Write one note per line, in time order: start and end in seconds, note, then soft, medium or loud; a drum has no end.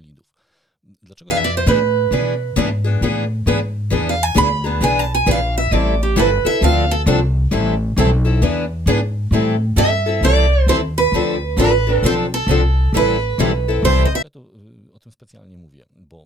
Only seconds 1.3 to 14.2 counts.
1.30 1.65 F2 medium
1.30 1.42 E3 medium
1.30 1.42 B3 medium
1.30 1.43 D4 medium
1.30 1.43 G#4 medium
1.30 1.43 B4 medium
1.30 1.38 F5 loud
1.38 1.50 E5 medium
1.44 1.55 D5 medium
1.57 1.66 C5 medium
1.66 2.10 A2 medium
1.66 1.78 E3 medium
1.66 1.78 B3 medium
1.66 1.78 D4 medium
1.66 1.78 G#4 loud
1.66 1.78 B4 loud
1.66 2.54 B4 medium
2.11 2.55 B2 medium
2.11 2.33 E3 medium
2.11 2.33 B3 medium
2.11 2.33 D4 medium
2.11 2.34 G#4 medium
2.11 2.34 B4 medium
2.56 3.00 G#2 medium
2.56 2.68 E3 medium
2.56 2.68 B3 loud
2.56 2.68 D4 medium
2.56 2.68 G#4 medium
2.56 2.69 B4 loud
2.84 3.02 B3 soft
2.84 3.01 D4 medium
2.84 3.01 G#4 medium
3.01 3.45 A2 medium
3.01 3.23 E3 medium
3.01 3.23 B3 medium
3.01 3.24 D4 medium
3.01 3.24 G#4 medium
3.01 3.24 B4 medium
3.46 3.90 G#2 medium
3.46 3.58 E3 medium
3.46 3.58 B3 medium
3.46 3.59 D4 medium
3.46 3.58 G#4 medium
3.46 3.59 B4 medium
3.90 4.35 E2 medium
3.90 4.12 E3 medium
3.90 4.13 B3 medium
3.90 4.13 D4 medium
3.90 4.13 G#4 medium
3.90 4.14 B4 medium
4.09 4.23 F5 medium
4.23 4.37 G#5 medium
4.35 4.80 D2 medium
4.35 4.47 E3 medium
4.35 4.48 B3 medium
4.35 4.48 D4 medium
4.35 4.48 G#4 loud
4.35 4.48 B4 loud
4.35 4.66 B5 loud
4.64 4.81 B3 medium
4.64 4.81 D4 medium
4.64 4.81 G#4 medium
4.64 4.82 A5 medium
4.81 5.25 B1 medium
4.81 5.03 E3 medium
4.81 5.03 B3 medium
4.81 5.04 D4 medium
4.81 5.04 G#4 medium
4.81 5.03 B4 medium
4.81 4.99 G#5 medium
4.99 5.13 A5 medium
5.14 5.28 G#5 medium
5.26 5.70 A#1 medium
5.26 5.38 E3 medium
5.26 5.38 B3 medium
5.26 5.39 D4 loud
5.26 5.39 G#4 loud
5.26 5.39 B4 loud
5.31 5.57 F5 medium
5.58 5.74 E5 medium
5.71 6.15 A1 medium
5.71 5.93 E3 medium
5.71 5.94 G3 medium
5.71 5.94 C4 medium
5.71 5.94 E4 medium
5.71 5.94 A4 medium
5.71 6.00 D5 medium
6.03 6.18 G4 medium
6.16 6.43 G1 medium
6.16 6.28 E3 loud
6.16 6.28 G3 medium
6.16 6.28 C4 medium
6.16 6.29 E4 loud
6.16 6.29 A4 loud
6.16 6.46 B4 medium
6.44 6.61 C4 soft
6.44 6.62 E4 medium
6.44 6.61 A4 medium
6.44 6.62 E5 medium
6.44 muted upright bass stroke soft
6.61 7.05 D2 medium
6.61 6.83 D3 medium
6.61 6.84 F3 medium
6.61 6.84 C4 medium
6.61 6.84 D4 medium
6.61 6.84 A4 medium
6.61 6.91 F5 medium
6.91 7.01 A4 medium
7.06 7.50 C2 loud
7.06 7.18 D3 medium
7.06 7.18 F3 medium
7.06 7.19 C4 medium
7.06 7.19 D4 medium
7.06 7.19 A4 loud
7.51 7.95 A1 medium
7.51 7.73 E3 medium
7.51 7.73 G3 medium
7.51 7.73 C4 medium
7.51 7.74 E4 medium
7.51 7.74 A4 medium
7.96 8.41 B1 loud
7.96 8.09 E3 medium
7.96 8.09 G3 medium
7.96 8.09 C4 medium
7.96 8.09 E4 loud
7.96 8.09 A4 medium
8.25 8.42 C4 medium
8.25 8.42 E4 medium
8.25 8.41 A4 medium
8.41 8.85 E2 medium
8.41 8.63 E3 medium
8.41 8.64 B3 medium
8.41 8.64 D4 medium
8.41 8.64 G#4 medium
8.41 8.64 B4 medium
8.86 9.30 G#2 loud
8.86 8.99 E3 medium
8.86 8.99 B3 medium
8.86 8.99 D4 medium
8.86 9.00 G#4 loud
8.86 8.99 B4 loud
9.31 9.75 A2 medium
9.31 9.54 E3 medium
9.31 9.54 G3 medium
9.31 9.55 C4 medium
9.31 9.55 E4 medium
9.31 9.55 A4 medium
9.76 10.20 G2 medium
9.76 9.89 E3 medium
9.76 9.90 G3 medium
9.76 9.90 C4 medium
9.76 9.90 E4 medium
9.76 9.90 A4 medium
9.76 10.24 E5 loud
10.06 10.23 C4 soft
10.06 10.23 E4 soft
10.06 10.22 A4 medium
10.21 10.66 C2 medium
10.21 10.44 E3 medium
10.21 10.45 G3 medium
10.21 10.45 C4 medium
10.21 10.45 A4 medium
10.21 10.69 D5 medium
10.25 10.45 E4 medium
10.66 11.11 D#2 medium
10.66 10.80 E3 medium
10.66 10.80 G3 medium
10.66 10.80 C4 medium
10.66 10.80 E4 medium
10.66 10.80 A4 medium
10.66 10.77 C5 medium
10.98 11.58 B4 medium
11.12 11.56 D2 medium
11.12 11.35 D3 medium
11.12 11.35 F3 medium
11.12 11.35 C4 medium
11.12 11.35 D4 medium
11.16 11.36 A4 medium
11.56 12.01 A1 medium
11.56 11.70 D3 medium
11.56 11.70 F3 medium
11.56 11.71 C4 medium
11.56 11.71 D4 medium
11.56 11.70 A4 medium
11.56 12.05 B4 medium
11.87 12.03 C4 soft
11.87 12.04 D4 medium
11.87 12.03 A4 medium
12.02 12.46 B1 medium
12.02 12.25 D3 medium
12.02 12.25 F3 medium
12.02 12.25 C4 medium
12.02 12.26 D4 medium
12.02 12.26 A4 medium
12.02 12.13 C5 loud
12.34 12.91 A4 medium
12.46 12.91 C2 medium
12.46 12.60 D3 medium
12.51 12.61 F3 medium
12.51 12.61 C4 medium
12.51 12.61 D4 medium
12.51 12.61 A4 medium
12.92 13.37 A1 medium
12.92 13.15 E3 medium
12.92 13.16 G3 medium
12.92 13.16 C4 medium
12.92 13.16 E4 medium
12.92 13.16 A4 medium
12.97 13.82 B4 medium
13.38 13.82 B1 medium
13.38 13.50 E3 medium
13.38 13.50 G3 medium
13.38 13.51 C4 medium
13.38 13.51 E4 loud
13.38 13.51 A4 medium
13.68 13.85 C4 soft
13.68 13.84 E4 medium
13.68 13.84 A4 medium
13.82 14.10 C2 medium
13.82 14.06 E3 medium
13.82 14.06 G3 medium
13.82 14.06 C4 medium
13.82 14.06 E4 medium
13.82 14.03 C5 medium
13.87 14.07 A4 medium
14.05 14.13 D#5 medium
14.11 muted upright bass stroke soft
14.15 14.23 E5 medium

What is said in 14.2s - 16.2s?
ja to o tym specjalnie mówię? Bo